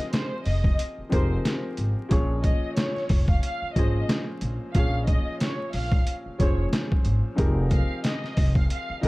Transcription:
Already playing: F3 C4 D#4 G4 G#4 A#4
0.00 closed hi-hat
0.13 C5, snare, closed hi-hat
0.45 F1 D#5, open hi-hat
0.64 kick
0.79 closed hi-hat
0.98 muted upright bass stroke
1.09 F1 F3 C4 D#4 G4 G#4 A#4 C5, kick, closed hi-hat
1.45 snare, closed hi-hat
1.77 G#1, closed hi-hat
2.09 A#1 A#2 F3 C#4 G#4 C#5, kick, closed hi-hat
2.44 D#5, kick, closed hi-hat
2.77 C#5, snare, closed hi-hat
2.96 snare
3.09 F1, kick, open hi-hat
3.28 F5, kick
3.43 F5, closed hi-hat
3.62 muted upright bass stroke
3.75 G#1 A#2 F3 C#4 G#4 D#5, kick, closed hi-hat
3.79 C5
4.09 snare, closed hi-hat
4.41 A#1, closed hi-hat
4.75 A#1 A#2 F3 C#4 G#4 F5, kick, closed hi-hat
4.79 C#5
5.07 D#5, kick, closed hi-hat
5.40 C#5, snare, closed hi-hat
5.73 A#1 F5, open hi-hat
5.92 kick
6.07 closed hi-hat
6.26 muted upright bass stroke
6.39 F1 A#2 F3 C#4 G#4 C5 C#5, kick, closed hi-hat
6.73 snare, closed hi-hat
6.92 kick
7.05 G#1, closed hi-hat
7.35 F1 F3 C4 D#4 G4 G#4 A#4, kick, closed hi-hat
7.71 F5, kick, closed hi-hat
8.04 D#5, snare, closed hi-hat
8.24 snare
8.37 F1, kick, open hi-hat
8.55 F5, kick
8.70 F5, closed hi-hat
8.90 muted upright bass stroke
9.01 G#1 F3 C4 D#4 G4 G#4 D#5, kick, closed hi-hat

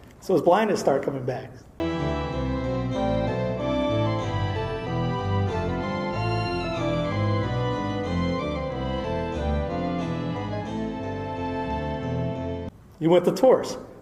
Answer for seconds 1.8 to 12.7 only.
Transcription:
Already playing: E2 E3 C4 E4 G4 E5
2.00 D2 D3
2.32 C2 C3 C4 C5
2.64 B1 B2
2.92 A2 G3 C4 E4 C5 G5
2.96 A1 A2 C5
3.27 B1 B2 A3 A5
3.59 C2 C3 D4 E4 A4 D6
3.91 A1 A2
4.06 C4 C6
4.19 B3 E4 G4
4.23 G1 G2 B3 G4 B5
4.54 F1 F2 A3 A5
4.86 E1 E2 B3 G4 B5
5.19 G1 G2
5.47 F1 F2 A3 D4 F4 A4 A5
5.52 F2 A4
5.68 B3 B5
5.83 G1 G2 C4 C6
6.14 A1 A2 F4 F6
6.47 F1 F2
6.64 E4 E6
6.74 B3 E4 G#4 D6
6.79 E1 E2 D4 E4 B4
7.11 G#1 G#2 C4 C6
7.43 B1 B2 B3 D4 B5
7.76 G#1 G#2
8.04 A3 C4 C5 C6
8.08 F1 F2 C4
8.39 D2 D4 D6
8.56 C4 C6
8.72 C2 B3 E4 C5 B5
9.04 E1 E2 A3 A5
9.32 B3 D4 B4
9.37 D2 G3 D4 B4 G5
9.69 F1 F2 F3 F5
9.99 E3 G#3 D4 G#4 B4 E5
10.03 E1 E2
10.34 G#1 G#2 B3 B5
10.52 G#3 G#5
10.66 A1 A2 A3 C4 A4 C5 A5
10.70 A2
11.01 G1 G2
11.35 F1 F2
11.69 D2
12.02 E1 E2
12.35 F1 F2

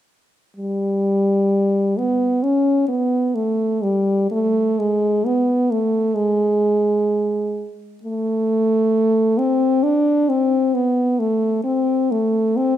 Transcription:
0.57 G3
1.98 B3
2.43 C#4
2.88 B3
3.35 A3
3.83 G3
4.31 A3
4.79 G#3
5.26 B3
5.71 A3
6.15 G#3
8.03 A3
9.38 C4
9.83 D4
10.29 C4
10.75 B3
11.19 A3
11.64 C4
12.11 A3
12.57 C4

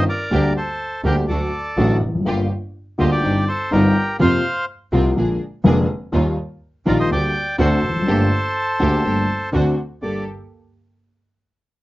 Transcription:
0.09 A#4 D5
0.31 D2 D3 G3 A#3 D4 G4
0.57 A4 C5
1.04 D2 D3 G3 A#3 D4 G4 A#4
1.28 D2 D3 F#3 A3 D4 F#4 A4 D5
1.77 A1 A2 D3 F#3 A3 D4 F#4
2.02 F1
2.09 E2
2.15 F2
2.20 F#2
2.25 G1 G2 D3 G3 A#3 F4 G4
2.98 D2 D3 G3 A#3 F4 G4 C5 D#5
3.12 G4 D5
3.23 G1 G2 D3 G3 C4 D4 D#4
3.48 A4 C5
3.71 G1 G2 D3 G3 C4 D4 D#4 G4 A#4
4.19 F2 C3 F3 A#3 C4 F4 C5 F5
4.92 C2 C3 F3 A#3 C4 F4
5.16 A#1 A#2 D3 G#3 A#3 D4 F4 G#4
5.64 F1 F2 D3 G#3 A#3 D4 F4 G#4
6.12 D#2 D#3 G3 A#3 D#4 F4
6.86 A#1 A#2 D#3 G3 A#3 D#4 F4 A#4 D5
7.00 C5 D#5
7.10 D2 D3 G3 A#3 D4 G4 D5 G5
7.58 D2 D3 A3 C4 D4 F#4 A4 C5
7.83 F1
7.89 E2
7.95 F2
8.02 F#2
8.07 G1 G2 D3 A3 A#3 G4 A4
8.79 D2 D3 A3 A#3 G4 A4
9.04 G1 G2 A3 A#3 G4 A4
9.53 D2 D3 A3 C4 D4 F#4 C5
10.02 G1 G2 A#3 G4 A4 D5

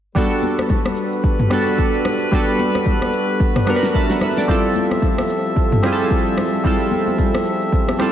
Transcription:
0.15 G3 B3 D4 F#4 A4 B4, kick, low conga, shaker
0.32 shaker
0.43 high conga, shaker
0.58 cross-stick, high conga, shaker
0.70 kick, low conga, shaker
0.85 cross-stick, high conga, shaker
0.97 shaker
1.13 shaker
1.24 kick, shaker
1.39 mid tom, high conga, shaker
1.50 G3 B3 D4 F#4 A4, cross-stick, high conga, shaker
1.67 shaker
1.78 kick, shaker
1.94 shaker
2.05 cross-stick, low conga, shaker
2.21 shaker
2.31 G3 B3 D4 F#4 A4, kick, low conga, shaker
2.48 shaker
2.59 high conga, shaker
2.75 cross-stick, high conga, shaker
2.86 kick, low conga, shaker
3.02 cross-stick, high conga, shaker
3.13 shaker
3.29 shaker
3.40 kick, shaker
3.56 cross-stick, mid tom, high conga, shaker
3.66 G3 B3 D4 F#4 A#4, cross-stick, high conga, shaker
3.76 B4
3.83 snare, shaker
3.94 E5 A5, kick, shaker
4.10 B4 F#5, snare, shaker
4.21 B4 E5, cross-stick, low conga, shaker
4.37 A4 D5, snare, shaker
4.48 F3 G3 C4 E4 F4 G4 A4 E5, kick, low conga, shaker
4.64 shaker
4.75 high conga, shaker
4.91 cross-stick, high conga, shaker
5.02 kick, low conga, shaker
5.18 cross-stick, high conga, shaker
5.30 shaker
5.45 shaker
5.56 kick, shaker
5.72 mid tom, high conga, shaker
5.83 G3 C4 E4 F4 G#4, cross-stick, high conga, shaker
5.93 A4
5.99 shaker
6.11 kick, shaker
6.26 shaker
6.37 cross-stick, low conga, shaker
6.53 shaker
6.64 G3 C4 E4 F4 A4, kick, low conga, shaker
6.80 shaker
6.91 high conga, shaker
7.07 high conga, shaker
7.18 kick, low conga, shaker
7.34 cross-stick, high conga, shaker
7.46 shaker
7.62 shaker
7.72 kick, shaker
7.88 cross-stick, high conga, shaker
7.99 G3 C4 E4 F4 A4, cross-stick, high conga, shaker

